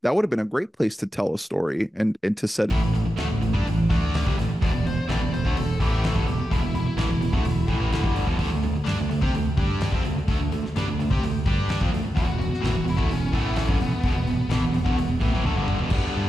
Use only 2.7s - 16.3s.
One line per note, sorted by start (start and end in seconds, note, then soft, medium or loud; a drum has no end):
2.70 2.82 A1 loud
2.70 2.82 A2 loud
2.70 2.81 E3 loud
2.70 kick loud
2.70 open hi-hat medium
2.81 2.95 A1 medium
2.81 2.92 A2 medium
2.81 2.93 E3 medium
2.93 3.05 A1 medium
2.93 3.05 A2 medium
2.93 3.07 E3 medium
2.93 open hi-hat soft
3.06 muted overdriven electric guitar stroke medium
3.06 muted picked electric bass stroke soft
3.16 3.28 D2 medium
3.16 3.28 D3 medium
3.16 3.29 A3 loud
3.16 snare loud
3.16 open hi-hat medium
3.28 3.41 A1 medium
3.28 3.40 A2 medium
3.28 3.41 E3 medium
3.41 3.54 A1 medium
3.41 3.54 A2 medium
3.41 3.53 E3 medium
3.41 open hi-hat medium
3.53 3.65 G2 medium
3.53 3.65 G3 medium
3.53 3.66 D4 loud
3.53 kick loud
3.65 3.88 A1 medium
3.65 3.85 A2 medium
3.65 3.85 E3 medium
3.65 open hi-hat medium
3.90 4.23 D2 medium
3.90 4.25 D3 medium
3.90 4.25 A3 loud
3.90 4.26 D4 loud
3.90 kick medium
3.90 open hi-hat soft
4.14 snare loud
4.14 open hi-hat medium
4.25 4.38 C2 loud
4.25 4.37 C3 medium
4.25 4.38 G3 medium
4.25 kick loud
4.38 4.49 A1 medium
4.38 4.48 A2 medium
4.38 4.51 E3 medium
4.38 snare soft
4.38 open hi-hat medium
4.49 muted overdriven electric guitar stroke medium
4.49 muted picked electric bass stroke soft
4.61 4.73 E1 loud
4.61 4.72 E2 loud
4.61 4.72 B2 loud
4.61 4.86 D5 medium
4.61 kick loud
4.61 open hi-hat medium
4.73 4.86 E1 medium
4.73 4.82 E2 medium
4.73 4.83 B2 medium
4.83 4.97 E1 medium
4.83 4.96 E2 medium
4.83 4.96 B2 medium
4.83 5.09 C5 medium
4.83 open hi-hat soft
4.97 muted overdriven electric guitar stroke soft
4.97 muted picked electric bass stroke soft
5.08 5.20 A1 loud
5.08 5.20 A2 loud
5.08 5.20 E3 medium
5.08 5.32 D5 medium
5.08 snare loud
5.08 open hi-hat medium
5.21 5.33 E1 medium
5.21 5.31 E2 medium
5.21 5.32 B2 medium
5.33 5.44 E1 medium
5.33 5.44 E2 medium
5.33 5.44 B2 medium
5.33 5.56 C5 medium
5.33 open hi-hat medium
5.45 5.56 D2 medium
5.45 5.56 D3 medium
5.45 5.56 A3 medium
5.45 kick loud
5.57 5.80 E1 medium
5.57 5.75 E2 medium
5.57 5.76 B2 medium
5.57 5.80 A4 medium
5.57 open hi-hat medium
5.80 6.13 A1 medium
5.80 6.15 A2 medium
5.80 6.15 E3 loud
5.80 6.16 A3 medium
5.80 6.03 G4 medium
5.80 kick medium
5.80 open hi-hat medium
6.04 6.27 A4 medium
6.04 snare loud
6.04 open hi-hat medium
6.15 6.26 G1 medium
6.15 6.27 G2 medium
6.15 6.27 D3 medium
6.15 kick loud
6.28 6.39 E1 medium
6.28 6.40 E2 medium
6.28 6.40 B2 medium
6.28 6.50 G4 medium
6.28 open hi-hat soft
6.40 muted picked electric bass stroke soft
6.40 muted overdriven electric guitar stroke medium
6.51 6.62 E1 medium
6.51 6.62 E2 medium
6.51 6.63 B2 loud
6.51 6.74 E4 medium
6.51 kick loud
6.51 open hi-hat medium
6.63 6.74 E1 medium
6.63 6.74 E2 medium
6.63 6.74 B2 medium
6.74 6.85 E1 medium
6.74 6.86 E2 medium
6.74 6.87 B2 medium
6.74 8.12 E4 medium
6.74 open hi-hat soft
6.87 muted picked electric bass stroke soft
6.87 muted overdriven electric guitar stroke soft
6.97 7.07 A1 medium
6.97 7.09 A2 medium
6.97 7.09 E3 loud
6.97 snare loud
6.97 open hi-hat medium
7.08 7.18 E1 medium
7.08 7.20 E2 medium
7.08 7.21 B2 medium
7.19 7.31 E1 medium
7.19 7.33 E2 medium
7.19 7.32 B2 medium
7.19 open hi-hat soft
7.33 7.44 D2 loud
7.33 7.44 D3 medium
7.33 7.44 A3 medium
7.33 kick medium
7.44 7.67 E1 medium
7.44 7.64 E2 medium
7.44 7.64 B2 medium
7.44 open hi-hat medium
7.68 7.78 A1 medium
7.68 7.79 A2 medium
7.68 7.80 E3 medium
7.68 kick medium
7.68 open hi-hat soft
7.79 7.90 A1 medium
7.79 7.91 A2 medium
7.79 7.92 E3 loud
7.92 8.03 D2 medium
7.92 8.03 D3 medium
7.92 8.04 A3 loud
7.92 snare loud
7.92 open hi-hat medium
8.03 8.26 G1 medium
8.03 8.25 G2 medium
8.03 8.27 D3 medium
8.03 8.27 G3 medium
8.03 kick loud
8.16 open hi-hat medium
8.26 8.38 E1 medium
8.26 8.38 E2 medium
8.26 8.38 B2 medium
8.26 kick medium
8.39 8.50 D2 medium
8.39 8.50 D3 medium
8.39 8.51 A3 loud
8.39 kick medium
8.39 open hi-hat medium
8.51 8.63 D2 medium
8.51 8.63 D3 medium
8.51 8.63 A3 medium
8.63 8.75 D2 medium
8.63 8.75 D3 medium
8.63 8.75 A3 medium
8.63 open hi-hat soft
8.76 muted overdriven electric guitar stroke medium
8.76 muted picked electric bass stroke soft
8.86 8.98 G2 medium
8.86 8.98 G3 medium
8.86 8.98 D4 loud
8.86 snare loud
8.86 open hi-hat medium
8.99 9.10 D2 medium
8.99 9.10 D3 medium
8.99 9.11 A3 medium
9.10 9.21 D2 medium
9.10 9.22 D3 medium
9.10 9.22 A3 medium
9.10 open hi-hat medium
9.22 9.33 C3 medium
9.22 9.33 C4 medium
9.22 9.34 G4 loud
9.22 kick medium
9.35 9.57 D2 medium
9.35 9.53 D3 medium
9.35 9.53 A3 medium
9.35 open hi-hat medium
9.57 9.90 G2 medium
9.57 9.92 G3 loud
9.57 9.93 D4 loud
9.57 9.93 G4 medium
9.57 kick loud
9.57 open hi-hat soft
9.81 snare loud
9.81 open hi-hat medium
9.93 10.03 F2 loud
9.93 10.04 F3 medium
9.93 10.05 C4 medium
9.93 kick loud
10.05 10.16 D2 medium
10.05 10.17 D3 medium
10.05 10.17 A3 medium
10.05 open hi-hat medium
10.17 muted picked electric bass stroke soft
10.17 muted overdriven electric guitar stroke medium
10.28 10.39 D2 medium
10.28 10.40 D3 medium
10.28 10.40 A3 loud
10.28 kick medium
10.28 open hi-hat medium
10.42 10.51 D2 medium
10.42 10.51 D3 medium
10.42 10.51 A3 medium
10.52 10.63 D2 medium
10.52 10.64 D3 medium
10.52 10.64 A3 medium
10.52 open hi-hat medium
10.66 muted overdriven electric guitar stroke medium
10.66 snare soft
10.76 10.86 G2 loud
10.76 10.87 G3 medium
10.76 10.88 D4 loud
10.76 snare loud
10.76 open hi-hat medium
10.88 10.98 D2 medium
10.88 10.99 D3 medium
10.88 10.99 A3 medium
10.98 11.09 D2 medium
10.98 11.11 D3 medium
10.98 11.12 A3 medium
10.98 open hi-hat medium
11.11 11.21 C3 medium
11.11 11.22 C4 medium
11.11 11.23 G4 loud
11.11 kick loud
11.22 11.44 D2 medium
11.22 11.42 D3 medium
11.22 11.42 A3 medium
11.22 open hi-hat medium
11.46 11.78 G2 medium
11.46 11.81 G3 medium
11.46 11.81 D4 medium
11.46 11.81 G4 loud
11.46 kick loud
11.69 snare loud
11.69 open hi-hat medium
11.81 11.92 F2 loud
11.81 11.93 F3 medium
11.81 11.93 C4 medium
11.81 kick loud
11.93 12.03 D2 medium
11.93 12.04 D3 medium
11.93 12.05 A3 medium
11.93 open hi-hat medium
12.03 muted picked electric bass stroke soft
12.03 muted overdriven electric guitar stroke medium
12.16 12.27 E1 medium
12.16 12.27 E2 medium
12.16 12.27 B2 loud
12.16 12.86 F#4 medium
12.16 kick loud
12.16 open hi-hat medium
12.28 12.39 E1 medium
12.28 12.38 E2 medium
12.28 12.39 B2 medium
12.39 12.50 E1 medium
12.39 12.50 E2 medium
12.39 12.51 B2 medium
12.39 open hi-hat soft
12.51 muted picked electric bass stroke soft
12.51 muted overdriven electric guitar stroke medium
12.51 snare soft
12.62 12.73 A1 medium
12.62 12.74 A2 medium
12.62 12.74 E3 loud
12.62 snare loud
12.62 open hi-hat medium
12.74 12.84 E1 medium
12.74 12.84 E2 medium
12.74 12.84 B2 medium
12.85 12.97 E1 medium
12.85 12.98 E2 medium
12.85 12.98 B2 medium
12.85 open hi-hat medium
12.89 13.11 E4 medium
12.98 13.08 D2 medium
12.98 13.09 D3 loud
12.98 13.10 A3 medium
12.98 kick loud
13.08 13.31 E1 medium
13.08 13.29 E2 medium
13.08 13.29 B2 medium
13.08 open hi-hat medium
13.13 13.34 C#4 medium
13.33 13.66 A1 medium
13.33 13.68 A2 medium
13.33 13.68 E3 medium
13.33 13.69 A3 loud
13.33 13.57 B3 medium
13.33 kick loud
13.33 open hi-hat medium
13.56 13.80 C#4 medium
13.56 snare loud
13.56 open hi-hat medium
13.68 13.78 G1 loud
13.68 13.79 G2 medium
13.68 13.79 D3 loud
13.68 kick loud
13.78 13.90 E1 medium
13.78 13.91 E2 medium
13.78 13.92 B2 medium
13.78 open hi-hat medium
13.82 14.04 B3 medium
13.90 muted picked electric bass stroke soft
13.90 muted overdriven electric guitar stroke medium
14.03 14.14 E1 medium
14.03 14.16 E2 medium
14.03 14.17 B2 loud
14.03 15.42 B3 medium
14.03 kick loud
14.03 open hi-hat medium
14.14 14.25 E1 medium
14.14 14.28 E2 medium
14.14 14.28 B2 medium
14.26 14.37 E1 medium
14.26 open hi-hat soft
14.30 14.40 E2 medium
14.30 14.41 B2 medium
14.39 muted picked electric bass stroke soft
14.39 muted overdriven electric guitar stroke soft
14.48 14.60 A1 medium
14.48 snare loud
14.48 open hi-hat medium
14.53 14.63 A2 medium
14.53 14.64 E3 loud
14.60 14.72 E1 medium
14.64 14.74 E2 medium
14.64 14.75 B2 medium
14.73 14.85 E1 medium
14.73 14.87 E2 medium
14.73 14.86 B2 medium
14.73 open hi-hat soft
14.86 14.96 D2 medium
14.86 14.97 D3 medium
14.86 14.98 A3 medium
14.86 kick loud
14.96 15.19 E1 medium
14.96 15.16 E2 medium
14.96 15.16 B2 medium
14.96 open hi-hat medium
15.20 15.31 A1 medium
15.20 15.32 A2 medium
15.20 15.32 E3 loud
15.20 kick loud
15.20 open hi-hat soft
15.32 15.43 A1 medium
15.32 15.45 A2 medium
15.32 15.45 E3 loud
15.44 15.54 D2 medium
15.44 15.56 D3 medium
15.44 15.57 A3 medium
15.44 high tom medium
15.55 15.78 G1 loud
15.55 15.80 G2 medium
15.55 15.80 D3 medium
15.55 15.80 G3 medium
15.68 mid tom medium
15.79 15.90 E1 medium
15.79 15.90 E2 medium
15.79 15.91 B2 loud
15.79 floor tom medium
15.90 16.02 G1 medium
15.90 16.29 G2 medium
15.90 16.29 D3 medium
15.90 16.17 G3 loud
15.90 16.15 B3 loud
15.90 16.15 D4 medium
15.90 16.29 D4 medium
15.90 16.29 G4 medium
15.90 16.13 G4 medium
15.90 16.29 B4 medium
15.90 16.29 D5 medium
15.90 kick loud
15.90 crash loud
15.94 16.29 G5 medium
16.15 16.27 G2 medium
16.15 16.29 G3 medium
16.15 16.29 B3 medium
16.15 16.29 D4 medium
16.15 16.29 G4 medium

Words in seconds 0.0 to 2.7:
That would have been a great place to tell a story and and to set